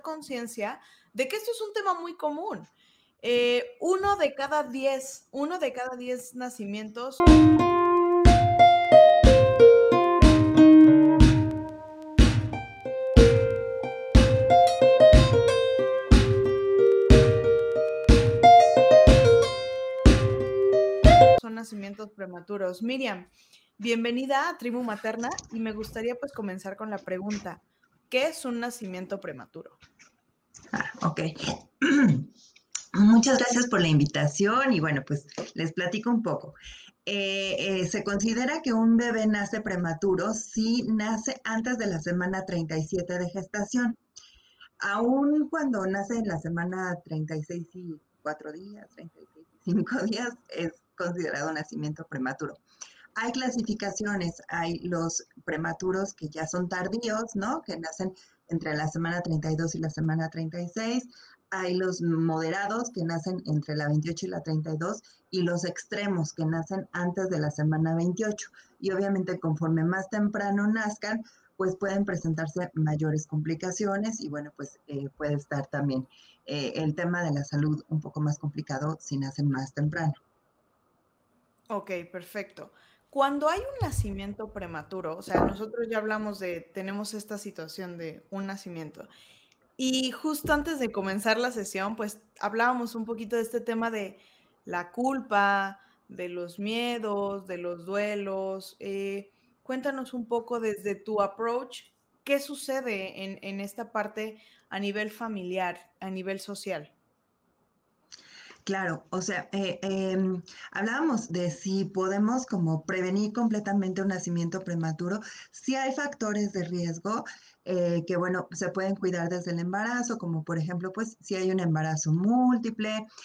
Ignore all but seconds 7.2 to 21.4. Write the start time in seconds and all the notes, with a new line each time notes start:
7.26 D#4, kick
7.59 F4
8.25 G#4 F5, kick
8.59 F5
8.92 D#5
9.23 F3 C5, kick
9.59 A#4
9.92 F4
10.22 F3 D#4, kick
10.54 D#3 D#4
10.87 D3
11.20 C3, kick
12.19 kick
12.53 G5
12.85 C5
13.16 C3 A#4 C5 G5, kick
13.83 G5
14.15 D#4 C5, kick
14.50 F5
14.67 D#5
14.81 C5
15.00 D#5
15.12 C3, kick
15.18 C5
15.33 A#4
15.48 C5
15.79 G4
16.11 D#4 G4, kick
16.45 G4
16.78 A#4
17.10 C3 G4 A#4 D#5, kick
17.44 A#4
17.75 D#5
18.09 D#4 A#4, kick
18.43 F5
18.60 D#5
18.76 C5
18.91 D#5
19.07 C3 C5, kick
19.24 A#4
19.42 C5
20.05 D#4 G4, kick
20.40 G4
20.72 D#5
21.03 C3 F5, kick
21.21 C5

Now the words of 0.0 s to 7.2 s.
conciencia de que esto es un tema muy común. Eh, uno de cada diez, uno de cada diez nacimientos